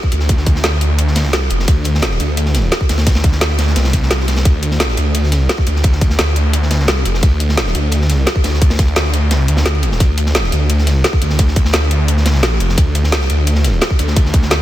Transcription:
0.03 kick
0.12 detuned saw bass D2, closed hi-hat, ride
0.20 snare
0.29 kick, closed hi-hat, ride
0.37 snare
0.46 kick, closed hi-hat, ride
0.55 snare
0.63 detuned saw bass D2, snare, closed hi-hat, ride
0.72 snare
0.81 closed hi-hat, ride
0.99 closed hi-hat, ride
1.08 snare
1.15 snare, closed hi-hat, ride
1.24 detuned saw bass C#2, snare
1.33 snare, closed hi-hat, ride
1.50 detuned saw bass F1, closed hi-hat, ride
1.60 snare
1.68 detuned saw bass D2, kick, closed hi-hat, ride
1.84 closed hi-hat, ride
1.95 snare
2.02 snare, closed hi-hat, ride
2.11 snare
2.20 detuned saw bass D2, closed hi-hat, ride
2.37 closed hi-hat, ride
2.46 snare
2.55 snare, closed hi-hat, ride
2.72 snare, closed hi-hat, ride
2.81 kick
2.89 detuned saw bass D2, snare, closed hi-hat, ride
2.98 snare, ride
3.07 kick, snare, closed hi-hat, ride
3.15 snare, ride
3.24 kick, closed hi-hat, ride
3.32 snare
3.41 detuned saw bass D2, snare, closed hi-hat, ride
3.50 snare
3.58 snare, closed hi-hat, ride
3.67 snare
3.76 detuned saw bass C2, snare, closed hi-hat, ride
3.85 snare, ride
3.93 kick, closed hi-hat, ride
4.03 snare
4.10 snare, closed hi-hat, ride
4.20 snare
4.28 snare, closed hi-hat, ride
4.36 snare, ride
4.45 detuned saw bass D2, kick, closed hi-hat, ride
4.63 closed hi-hat, ride
4.71 snare
4.80 snare, closed hi-hat, ride
4.89 snare
4.97 detuned saw bass D2, closed hi-hat, ride
5.14 closed hi-hat, ride
5.24 snare
5.32 snare, closed hi-hat, ride
5.49 snare, closed hi-hat, ride
5.58 kick
5.67 detuned saw bass D2, closed hi-hat, ride
5.76 snare
5.83 kick, closed hi-hat, ride
5.92 snare
6.01 kick, closed hi-hat, ride
6.10 snare
6.18 detuned saw bass D2, snare, closed hi-hat, ride
6.27 snare
6.36 closed hi-hat, ride
6.53 closed hi-hat, ride
6.62 snare
6.71 snare, closed hi-hat, ride
6.79 detuned saw bass C#2, snare
6.88 snare, closed hi-hat, ride
7.05 detuned saw bass F1, closed hi-hat, ride
7.14 snare
7.23 detuned saw bass D2, kick, closed hi-hat, ride
7.40 closed hi-hat, ride
7.49 snare
7.57 snare, closed hi-hat, ride
7.66 snare
7.75 detuned saw bass D2, closed hi-hat, ride
7.92 closed hi-hat, ride
8.02 snare
8.09 snare, closed hi-hat, ride
8.27 snare, closed hi-hat, ride
8.36 kick
8.44 detuned saw bass D2, snare, closed hi-hat, ride
8.54 snare
8.62 kick, closed hi-hat, ride
8.70 snare, ride
8.78 kick, snare, closed hi-hat
8.88 ride
8.96 detuned saw bass D2, snare, closed hi-hat, ride
9.05 snare
9.13 closed hi-hat, ride
9.31 snare, closed hi-hat, ride
9.48 detuned saw bass D2, closed hi-hat, ride
9.57 snare, ride
9.66 snare, closed hi-hat
9.75 ride
9.82 closed hi-hat, ride
9.92 snare
10.00 detuned saw bass D2, kick, closed hi-hat, ride
10.18 closed hi-hat, ride
10.26 snare
10.35 snare, closed hi-hat, ride
10.44 snare
10.52 detuned saw bass D2, closed hi-hat, ride
10.70 closed hi-hat, ride
10.79 snare
10.87 snare, closed hi-hat, ride
11.04 snare, closed hi-hat, ride
11.13 kick
11.22 detuned saw bass D2, closed hi-hat, ride
11.30 snare
11.39 kick, closed hi-hat, ride
11.48 snare
11.56 kick, closed hi-hat, ride
11.65 snare
11.73 detuned saw bass D2, snare, closed hi-hat, ride
11.82 snare
11.91 closed hi-hat, ride
12.08 closed hi-hat, ride
12.17 snare
12.26 snare, closed hi-hat, ride
12.34 snare
12.43 snare, closed hi-hat, ride
12.60 detuned saw bass F1, closed hi-hat, ride
12.69 snare
12.78 detuned saw bass D2, kick, closed hi-hat, ride
12.95 closed hi-hat, ride
13.04 snare
13.12 snare, closed hi-hat, ride
13.21 snare
13.30 detuned saw bass D2, closed hi-hat, ride
13.47 closed hi-hat, ride
13.55 snare
13.64 snare, closed hi-hat, ride
13.81 snare, closed hi-hat, ride
13.90 kick
13.99 detuned saw bass D2, closed hi-hat, ride
14.07 snare
14.16 kick, closed hi-hat, ride
14.26 snare
14.34 kick, closed hi-hat, ride
14.42 snare
14.51 detuned saw bass D2, snare, closed hi-hat, ride

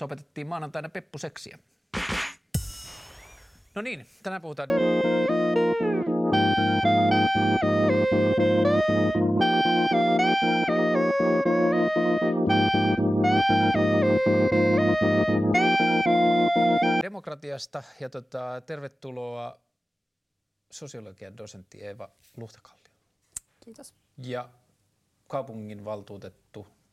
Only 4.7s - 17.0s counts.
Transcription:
4.77 tonewheel organ F3 A#3 D#4 G#4, soprano saxophone C5
5.04 tonewheel organ F3 A#3 D#4 A#4
5.29 tonewheel organ F3 A#3 D#4 F4, soprano saxophone D#5
5.56 soprano saxophone A#4
5.80 tonewheel organ F3 A#3 D#4 G#4
6.06 tonewheel organ F3 A#3 D#4 G#4
6.32 tonewheel organ G#2 F3 A#3 D#4 G4, soprano saxophone G5
6.57 tonewheel organ G#2 F3 A#3 D#4 A#4
6.82 tonewheel organ G#2 F3 A#3 D#4 G#4, soprano saxophone F5
7.11 soprano saxophone G5
7.35 tonewheel organ G#2 F3 A#3 D#4 G4
7.62 tonewheel organ G#2 F3 A#3 D#4 G4, soprano saxophone D#5
7.89 soprano saxophone C5
8.11 tonewheel organ G#2 F3 A#3 D#4 G4
8.37 tonewheel organ G#2 F3 A#3 D#4 F4, soprano saxophone C5
8.64 soprano saxophone D#5
8.88 tonewheel organ G#2 F3 A#3 D#4 G#4
9.15 tonewheel organ G#2 F3 A#3 D#4 F4
9.39 tonewheel organ F3 A#3 D#4 G4, soprano saxophone G5
9.65 tonewheel organ F3 A#3 D#4 F4
9.91 tonewheel organ F3 A#3 D#4 G4, soprano saxophone F5
10.19 soprano saxophone G5
10.42 tonewheel organ F3 A#3 D#4 A#4
10.68 tonewheel organ F3 A#3 D#4 G4, soprano saxophone D#5
10.95 soprano saxophone C#5
11.19 tonewheel organ F3 A#3 D#4 G4
11.45 tonewheel organ F3 A#3 D#4 F4, soprano saxophone C#5
11.72 soprano saxophone D#5
11.96 tonewheel organ F3 A#3 D#4 F4
12.21 tonewheel organ F3 A#3 D#4 G4
12.46 tonewheel organ G#2 F3 A#3 D#4 G4, soprano saxophone G5
12.73 tonewheel organ G#2 F3 A#3 D#4 G4
12.97 tonewheel organ G#2 F3 A#3 D#4 G4
13.24 soprano saxophone G5
13.49 tonewheel organ G#2 F3 A#3 D#4 A#4
13.74 tonewheel organ G#2 F3 A#3 D#4 G4, soprano saxophone D#5
14.02 soprano saxophone C5
14.26 tonewheel organ G#2 F3 A#3 D#4 G4
14.51 tonewheel organ G#2 F3 A#3 D#4 F4, soprano saxophone C5
14.78 soprano saxophone D#5
15.01 tonewheel organ G#2 F3 A#3 D#4 G4
15.27 tonewheel organ G#2 F3 A#3 D#4 G#4
15.53 tonewheel organ F3 A#3 D#4 G4, soprano saxophone G5
15.79 tonewheel organ F3 A#3 D#4 A#4
16.05 tonewheel organ F3 A#3 D#4 F4, soprano saxophone F5
16.56 tonewheel organ F3 A#3 D#4 A#4
16.81 tonewheel organ F3 A#3 D#4 A#4, soprano saxophone G5

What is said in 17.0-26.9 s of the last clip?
demokratiasta ja tota, tervetuloa sosiologian dosentti Eeva Luhtakallio. Kiitos. Ja kaupungin valtuutettu